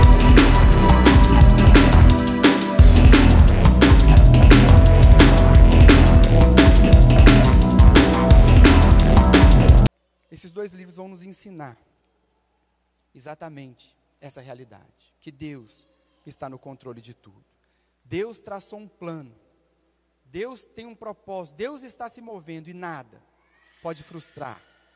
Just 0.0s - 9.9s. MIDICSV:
0, 0, Header, 1, 6, 480
1, 0, Start_track
1, 0, Key_signature, 1, "minor"
1, 0, Tempo, 344828
1, 42, Time_signature, 4, 2, 24, 8
1, 13735, End_track
2, 0, Start_track
2, 0, Title_t, "String section"
2, 0, Program_c, 0, 48
2, 0, Note_on_c, 0, 64, 78
2, 0, Note_on_c, 0, 67, 74
2, 0, Note_on_c, 0, 71, 73
2, 0, Note_on_c, 0, 83, 73
2, 3882, Note_off_c, 0, 64, 0
2, 3882, Note_off_c, 0, 67, 0
2, 3883, Note_off_c, 0, 71, 0
2, 3907, Note_off_c, 0, 83, 0
2, 13735, End_track
3, 0, Start_track
3, 0, Title_t, "Ambient pad"
3, 0, Program_c, 1, 92
3, 0, Note_on_c, 1, 55, 84
3, 0, Note_on_c, 1, 59, 77
3, 0, Note_on_c, 1, 64, 77
3, 0, Note_on_c, 1, 74, 92
3, 3827, Note_off_c, 1, 55, 0
3, 3827, Note_off_c, 1, 59, 0
3, 3827, Note_off_c, 1, 64, 0
3, 3850, Note_off_c, 1, 74, 0
3, 3881, Note_on_c, 1, 55, 82
3, 3881, Note_on_c, 1, 71, 92
3, 3882, Note_on_c, 1, 59, 77
3, 3882, Note_on_c, 1, 64, 79
3, 11530, Note_off_c, 1, 71, 0
3, 11560, Note_on_c, 1, 69, 96
3, 13735, Note_off_c, 1, 55, 0
3, 13735, Note_off_c, 1, 59, 0
3, 13735, Note_off_c, 1, 64, 0
3, 13735, Note_off_c, 1, 69, 0
3, 13735, End_track
4, 0, Start_track
4, 0, Title_t, "Wobble bass"
4, 0, Program_c, 2, 39
4, 1242, Note_on_c, 2, 35, 102
4, 1943, Note_off_c, 2, 35, 0
4, 1961, Note_on_c, 2, 28, 93
4, 2662, Note_off_c, 2, 28, 0
4, 5083, Note_on_c, 2, 35, 101
4, 5784, Note_off_c, 2, 35, 0
4, 5802, Note_on_c, 2, 28, 97
4, 6503, Note_off_c, 2, 28, 0
4, 8922, Note_on_c, 2, 35, 101
4, 9623, Note_off_c, 2, 35, 0
4, 9642, Note_on_c, 2, 28, 95
4, 10343, Note_off_c, 2, 28, 0
4, 10362, Note_on_c, 2, 35, 95
4, 11543, Note_off_c, 2, 35, 0
4, 12763, Note_on_c, 2, 35, 102
4, 13463, Note_off_c, 2, 35, 0
4, 13482, Note_on_c, 2, 28, 96
4, 13735, Note_off_c, 2, 28, 0
4, 13735, End_track
5, 0, Start_track
5, 0, Title_t, "Detuned saw bass"
5, 0, Program_c, 3, 39
5, 42, Note_on_c, 3, 28, 98
5, 1223, Note_off_c, 3, 28, 0
5, 2683, Note_on_c, 3, 28, 98
5, 2922, Note_off_c, 3, 28, 0
5, 3882, Note_on_c, 3, 28, 98
5, 5063, Note_off_c, 3, 28, 0
5, 6522, Note_on_c, 3, 29, 97
5, 7223, Note_off_c, 3, 29, 0
5, 7241, Note_on_c, 3, 29, 96
5, 7703, Note_off_c, 3, 29, 0
5, 7722, Note_on_c, 3, 28, 101
5, 8557, Note_off_c, 3, 28, 0
5, 8557, Note_on_c, 3, 27, 101
5, 8903, Note_off_c, 3, 27, 0
5, 11561, Note_on_c, 3, 28, 97
5, 12397, Note_off_c, 3, 28, 0
5, 12397, Note_on_c, 3, 27, 97
5, 12743, Note_off_c, 3, 27, 0
5, 13735, End_track
6, 0, Start_track
6, 0, Title_t, "Drums"
6, 42, Note_on_c, 9, 36, 115
6, 43, Note_on_c, 9, 42, 99
6, 182, Note_off_c, 9, 36, 0
6, 182, Note_off_c, 9, 42, 0
6, 283, Note_on_c, 9, 40, 36
6, 283, Note_on_c, 9, 42, 71
6, 283, Note_on_c, 9, 69, 65
6, 402, Note_on_c, 9, 36, 98
6, 403, Note_off_c, 9, 40, 0
6, 403, Note_on_c, 9, 40, 34
6, 422, Note_off_c, 9, 42, 0
6, 422, Note_off_c, 9, 69, 0
6, 522, Note_on_c, 9, 38, 118
6, 522, Note_on_c, 9, 42, 98
6, 541, Note_off_c, 9, 36, 0
6, 542, Note_off_c, 9, 40, 0
6, 642, Note_on_c, 9, 40, 35
6, 661, Note_off_c, 9, 38, 0
6, 661, Note_off_c, 9, 42, 0
6, 762, Note_on_c, 9, 42, 69
6, 762, Note_on_c, 9, 69, 63
6, 781, Note_off_c, 9, 40, 0
6, 882, Note_on_c, 9, 36, 59
6, 901, Note_off_c, 9, 42, 0
6, 901, Note_off_c, 9, 69, 0
6, 1001, Note_on_c, 9, 42, 97
6, 1021, Note_off_c, 9, 36, 0
6, 1141, Note_off_c, 9, 42, 0
6, 1241, Note_on_c, 9, 42, 70
6, 1241, Note_on_c, 9, 69, 64
6, 1381, Note_off_c, 9, 42, 0
6, 1381, Note_off_c, 9, 69, 0
6, 1481, Note_on_c, 9, 38, 116
6, 1481, Note_on_c, 9, 42, 98
6, 1602, Note_on_c, 9, 36, 103
6, 1602, Note_on_c, 9, 69, 30
6, 1621, Note_off_c, 9, 38, 0
6, 1621, Note_off_c, 9, 42, 0
6, 1722, Note_off_c, 9, 69, 0
6, 1722, Note_on_c, 9, 42, 68
6, 1722, Note_on_c, 9, 69, 63
6, 1741, Note_off_c, 9, 36, 0
6, 1842, Note_on_c, 9, 40, 32
6, 1861, Note_off_c, 9, 42, 0
6, 1861, Note_off_c, 9, 69, 0
6, 1961, Note_on_c, 9, 36, 118
6, 1962, Note_on_c, 9, 42, 100
6, 1982, Note_off_c, 9, 40, 0
6, 2083, Note_on_c, 9, 69, 29
6, 2101, Note_off_c, 9, 36, 0
6, 2101, Note_off_c, 9, 42, 0
6, 2202, Note_off_c, 9, 69, 0
6, 2202, Note_on_c, 9, 40, 37
6, 2202, Note_on_c, 9, 42, 71
6, 2202, Note_on_c, 9, 69, 63
6, 2322, Note_on_c, 9, 36, 102
6, 2323, Note_off_c, 9, 40, 0
6, 2323, Note_on_c, 9, 40, 36
6, 2341, Note_off_c, 9, 42, 0
6, 2341, Note_off_c, 9, 69, 0
6, 2442, Note_on_c, 9, 38, 123
6, 2442, Note_on_c, 9, 42, 102
6, 2461, Note_off_c, 9, 36, 0
6, 2462, Note_off_c, 9, 40, 0
6, 2562, Note_on_c, 9, 40, 37
6, 2562, Note_on_c, 9, 69, 29
6, 2581, Note_off_c, 9, 38, 0
6, 2581, Note_off_c, 9, 42, 0
6, 2680, Note_off_c, 9, 69, 0
6, 2680, Note_on_c, 9, 46, 74
6, 2680, Note_on_c, 9, 69, 64
6, 2701, Note_off_c, 9, 40, 0
6, 2802, Note_on_c, 9, 36, 61
6, 2819, Note_off_c, 9, 46, 0
6, 2819, Note_off_c, 9, 69, 0
6, 2920, Note_on_c, 9, 42, 103
6, 2941, Note_off_c, 9, 36, 0
6, 3042, Note_on_c, 9, 69, 30
6, 3060, Note_off_c, 9, 42, 0
6, 3162, Note_off_c, 9, 69, 0
6, 3162, Note_on_c, 9, 42, 73
6, 3162, Note_on_c, 9, 69, 66
6, 3301, Note_off_c, 9, 42, 0
6, 3301, Note_off_c, 9, 69, 0
6, 3402, Note_on_c, 9, 38, 115
6, 3402, Note_on_c, 9, 42, 98
6, 3522, Note_on_c, 9, 69, 30
6, 3541, Note_off_c, 9, 38, 0
6, 3541, Note_off_c, 9, 42, 0
6, 3641, Note_off_c, 9, 69, 0
6, 3641, Note_on_c, 9, 42, 73
6, 3641, Note_on_c, 9, 69, 61
6, 3781, Note_off_c, 9, 42, 0
6, 3781, Note_off_c, 9, 69, 0
6, 3882, Note_on_c, 9, 36, 122
6, 3882, Note_on_c, 9, 42, 99
6, 3882, Note_on_c, 9, 49, 111
6, 4021, Note_off_c, 9, 36, 0
6, 4021, Note_off_c, 9, 42, 0
6, 4021, Note_off_c, 9, 49, 0
6, 4123, Note_on_c, 9, 40, 38
6, 4123, Note_on_c, 9, 42, 70
6, 4123, Note_on_c, 9, 69, 60
6, 4242, Note_off_c, 9, 40, 0
6, 4242, Note_on_c, 9, 36, 109
6, 4242, Note_on_c, 9, 40, 37
6, 4262, Note_off_c, 9, 42, 0
6, 4262, Note_off_c, 9, 69, 0
6, 4362, Note_on_c, 9, 38, 123
6, 4362, Note_on_c, 9, 42, 101
6, 4381, Note_off_c, 9, 36, 0
6, 4381, Note_off_c, 9, 40, 0
6, 4483, Note_on_c, 9, 40, 38
6, 4501, Note_off_c, 9, 38, 0
6, 4501, Note_off_c, 9, 42, 0
6, 4602, Note_on_c, 9, 42, 70
6, 4602, Note_on_c, 9, 69, 60
6, 4622, Note_off_c, 9, 40, 0
6, 4722, Note_on_c, 9, 36, 61
6, 4741, Note_off_c, 9, 42, 0
6, 4741, Note_off_c, 9, 69, 0
6, 4842, Note_on_c, 9, 42, 100
6, 4861, Note_off_c, 9, 36, 0
6, 4982, Note_off_c, 9, 42, 0
6, 5082, Note_on_c, 9, 42, 72
6, 5082, Note_on_c, 9, 69, 60
6, 5221, Note_off_c, 9, 42, 0
6, 5221, Note_off_c, 9, 69, 0
6, 5321, Note_on_c, 9, 38, 118
6, 5321, Note_on_c, 9, 42, 98
6, 5442, Note_on_c, 9, 36, 105
6, 5442, Note_on_c, 9, 69, 29
6, 5460, Note_off_c, 9, 38, 0
6, 5460, Note_off_c, 9, 42, 0
6, 5562, Note_off_c, 9, 69, 0
6, 5562, Note_on_c, 9, 42, 72
6, 5562, Note_on_c, 9, 69, 61
6, 5581, Note_off_c, 9, 36, 0
6, 5682, Note_on_c, 9, 40, 36
6, 5701, Note_off_c, 9, 42, 0
6, 5701, Note_off_c, 9, 69, 0
6, 5802, Note_on_c, 9, 36, 127
6, 5803, Note_on_c, 9, 42, 100
6, 5821, Note_off_c, 9, 40, 0
6, 5923, Note_on_c, 9, 69, 28
6, 5941, Note_off_c, 9, 36, 0
6, 5942, Note_off_c, 9, 42, 0
6, 6043, Note_off_c, 9, 69, 0
6, 6043, Note_on_c, 9, 40, 39
6, 6043, Note_on_c, 9, 42, 66
6, 6043, Note_on_c, 9, 69, 57
6, 6162, Note_off_c, 9, 40, 0
6, 6162, Note_on_c, 9, 36, 108
6, 6162, Note_on_c, 9, 40, 36
6, 6182, Note_off_c, 9, 42, 0
6, 6182, Note_off_c, 9, 69, 0
6, 6282, Note_on_c, 9, 38, 127
6, 6282, Note_on_c, 9, 42, 96
6, 6301, Note_off_c, 9, 36, 0
6, 6301, Note_off_c, 9, 40, 0
6, 6403, Note_on_c, 9, 40, 39
6, 6403, Note_on_c, 9, 69, 27
6, 6421, Note_off_c, 9, 38, 0
6, 6421, Note_off_c, 9, 42, 0
6, 6523, Note_off_c, 9, 69, 0
6, 6523, Note_on_c, 9, 46, 79
6, 6523, Note_on_c, 9, 69, 58
6, 6542, Note_off_c, 9, 40, 0
6, 6642, Note_on_c, 9, 36, 64
6, 6663, Note_off_c, 9, 46, 0
6, 6663, Note_off_c, 9, 69, 0
6, 6762, Note_on_c, 9, 42, 98
6, 6781, Note_off_c, 9, 36, 0
6, 6882, Note_on_c, 9, 69, 28
6, 6901, Note_off_c, 9, 42, 0
6, 7001, Note_off_c, 9, 69, 0
6, 7001, Note_on_c, 9, 42, 68
6, 7001, Note_on_c, 9, 69, 60
6, 7002, Note_on_c, 9, 36, 111
6, 7122, Note_off_c, 9, 36, 0
6, 7122, Note_on_c, 9, 36, 62
6, 7140, Note_off_c, 9, 42, 0
6, 7140, Note_off_c, 9, 69, 0
6, 7241, Note_on_c, 9, 38, 126
6, 7241, Note_on_c, 9, 42, 96
6, 7261, Note_off_c, 9, 36, 0
6, 7362, Note_on_c, 9, 69, 28
6, 7380, Note_off_c, 9, 38, 0
6, 7380, Note_off_c, 9, 42, 0
6, 7483, Note_off_c, 9, 69, 0
6, 7483, Note_on_c, 9, 42, 69
6, 7483, Note_on_c, 9, 69, 59
6, 7622, Note_off_c, 9, 42, 0
6, 7622, Note_off_c, 9, 69, 0
6, 7722, Note_on_c, 9, 36, 127
6, 7722, Note_on_c, 9, 42, 92
6, 7861, Note_off_c, 9, 36, 0
6, 7861, Note_off_c, 9, 42, 0
6, 7962, Note_on_c, 9, 40, 37
6, 7962, Note_on_c, 9, 42, 66
6, 7962, Note_on_c, 9, 69, 57
6, 8082, Note_off_c, 9, 40, 0
6, 8082, Note_on_c, 9, 36, 112
6, 8082, Note_on_c, 9, 40, 38
6, 8102, Note_off_c, 9, 42, 0
6, 8102, Note_off_c, 9, 69, 0
6, 8202, Note_on_c, 9, 38, 127
6, 8202, Note_on_c, 9, 42, 93
6, 8221, Note_off_c, 9, 36, 0
6, 8222, Note_off_c, 9, 40, 0
6, 8321, Note_on_c, 9, 40, 37
6, 8341, Note_off_c, 9, 38, 0
6, 8341, Note_off_c, 9, 42, 0
6, 8441, Note_on_c, 9, 42, 66
6, 8441, Note_on_c, 9, 69, 59
6, 8460, Note_off_c, 9, 40, 0
6, 8562, Note_on_c, 9, 36, 65
6, 8580, Note_off_c, 9, 42, 0
6, 8580, Note_off_c, 9, 69, 0
6, 8681, Note_on_c, 9, 42, 94
6, 8701, Note_off_c, 9, 36, 0
6, 8821, Note_off_c, 9, 42, 0
6, 8923, Note_on_c, 9, 42, 67
6, 8923, Note_on_c, 9, 69, 61
6, 9062, Note_off_c, 9, 42, 0
6, 9062, Note_off_c, 9, 69, 0
6, 9162, Note_on_c, 9, 38, 127
6, 9162, Note_on_c, 9, 42, 91
6, 9282, Note_on_c, 9, 36, 109
6, 9283, Note_on_c, 9, 69, 27
6, 9301, Note_off_c, 9, 38, 0
6, 9301, Note_off_c, 9, 42, 0
6, 9403, Note_off_c, 9, 69, 0
6, 9403, Note_on_c, 9, 42, 67
6, 9403, Note_on_c, 9, 69, 57
6, 9421, Note_off_c, 9, 36, 0
6, 9523, Note_on_c, 9, 40, 36
6, 9542, Note_off_c, 9, 42, 0
6, 9542, Note_off_c, 9, 69, 0
6, 9642, Note_on_c, 9, 36, 126
6, 9643, Note_on_c, 9, 42, 93
6, 9662, Note_off_c, 9, 40, 0
6, 9763, Note_on_c, 9, 69, 27
6, 9781, Note_off_c, 9, 36, 0
6, 9782, Note_off_c, 9, 42, 0
6, 9884, Note_off_c, 9, 69, 0
6, 9884, Note_on_c, 9, 40, 36
6, 9884, Note_on_c, 9, 42, 67
6, 9884, Note_on_c, 9, 69, 58
6, 10002, Note_on_c, 9, 36, 110
6, 10003, Note_off_c, 9, 40, 0
6, 10003, Note_on_c, 9, 40, 36
6, 10023, Note_off_c, 9, 42, 0
6, 10023, Note_off_c, 9, 69, 0
6, 10121, Note_on_c, 9, 38, 126
6, 10121, Note_on_c, 9, 42, 91
6, 10141, Note_off_c, 9, 36, 0
6, 10142, Note_off_c, 9, 40, 0
6, 10242, Note_on_c, 9, 40, 35
6, 10242, Note_on_c, 9, 69, 26
6, 10261, Note_off_c, 9, 38, 0
6, 10261, Note_off_c, 9, 42, 0
6, 10362, Note_off_c, 9, 69, 0
6, 10362, Note_on_c, 9, 46, 86
6, 10362, Note_on_c, 9, 69, 58
6, 10381, Note_off_c, 9, 40, 0
6, 10482, Note_on_c, 9, 36, 62
6, 10501, Note_off_c, 9, 46, 0
6, 10501, Note_off_c, 9, 69, 0
6, 10602, Note_on_c, 9, 42, 88
6, 10621, Note_off_c, 9, 36, 0
6, 10722, Note_on_c, 9, 69, 28
6, 10741, Note_off_c, 9, 42, 0
6, 10842, Note_off_c, 9, 69, 0
6, 10842, Note_on_c, 9, 36, 114
6, 10842, Note_on_c, 9, 42, 65
6, 10842, Note_on_c, 9, 69, 59
6, 10961, Note_off_c, 9, 36, 0
6, 10961, Note_on_c, 9, 36, 65
6, 10981, Note_off_c, 9, 42, 0
6, 10981, Note_off_c, 9, 69, 0
6, 11082, Note_on_c, 9, 38, 126
6, 11082, Note_on_c, 9, 42, 89
6, 11101, Note_off_c, 9, 36, 0
6, 11202, Note_on_c, 9, 69, 27
6, 11221, Note_off_c, 9, 38, 0
6, 11221, Note_off_c, 9, 42, 0
6, 11322, Note_off_c, 9, 69, 0
6, 11322, Note_on_c, 9, 42, 64
6, 11322, Note_on_c, 9, 69, 59
6, 11461, Note_off_c, 9, 42, 0
6, 11461, Note_off_c, 9, 69, 0
6, 11562, Note_on_c, 9, 36, 121
6, 11562, Note_on_c, 9, 42, 88
6, 11701, Note_off_c, 9, 36, 0
6, 11701, Note_off_c, 9, 42, 0
6, 11803, Note_on_c, 9, 40, 36
6, 11803, Note_on_c, 9, 42, 67
6, 11803, Note_on_c, 9, 69, 64
6, 11922, Note_on_c, 9, 36, 104
6, 11923, Note_off_c, 9, 40, 0
6, 11923, Note_on_c, 9, 40, 34
6, 11942, Note_off_c, 9, 42, 0
6, 11942, Note_off_c, 9, 69, 0
6, 12043, Note_on_c, 9, 38, 119
6, 12043, Note_on_c, 9, 42, 90
6, 12061, Note_off_c, 9, 36, 0
6, 12062, Note_off_c, 9, 40, 0
6, 12163, Note_on_c, 9, 40, 36
6, 12182, Note_off_c, 9, 38, 0
6, 12182, Note_off_c, 9, 42, 0
6, 12283, Note_on_c, 9, 42, 65
6, 12283, Note_on_c, 9, 69, 59
6, 12302, Note_off_c, 9, 40, 0
6, 12402, Note_on_c, 9, 36, 61
6, 12422, Note_off_c, 9, 42, 0
6, 12422, Note_off_c, 9, 69, 0
6, 12522, Note_on_c, 9, 42, 89
6, 12541, Note_off_c, 9, 36, 0
6, 12662, Note_off_c, 9, 42, 0
6, 12763, Note_on_c, 9, 42, 65
6, 12763, Note_on_c, 9, 69, 63
6, 12902, Note_off_c, 9, 42, 0
6, 12902, Note_off_c, 9, 69, 0
6, 13002, Note_on_c, 9, 38, 121
6, 13002, Note_on_c, 9, 42, 90
6, 13121, Note_on_c, 9, 36, 109
6, 13123, Note_on_c, 9, 69, 29
6, 13141, Note_off_c, 9, 38, 0
6, 13141, Note_off_c, 9, 42, 0
6, 13242, Note_off_c, 9, 69, 0
6, 13242, Note_on_c, 9, 42, 66
6, 13242, Note_on_c, 9, 69, 60
6, 13260, Note_off_c, 9, 36, 0
6, 13364, Note_on_c, 9, 40, 31
6, 13382, Note_off_c, 9, 42, 0
6, 13382, Note_off_c, 9, 69, 0
6, 13481, Note_on_c, 9, 36, 119
6, 13483, Note_on_c, 9, 42, 94
6, 13503, Note_off_c, 9, 40, 0
6, 13603, Note_on_c, 9, 69, 29
6, 13620, Note_off_c, 9, 36, 0
6, 13622, Note_off_c, 9, 42, 0
6, 13735, Note_off_c, 9, 69, 0
6, 13735, End_track
0, 0, End_of_file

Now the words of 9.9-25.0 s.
esses dois livros vão nos ensinar exatamente essa realidade: que Deus está no controle de tudo. Deus traçou um plano Deus tem um propósito, Deus está se movendo e nada pode frustrar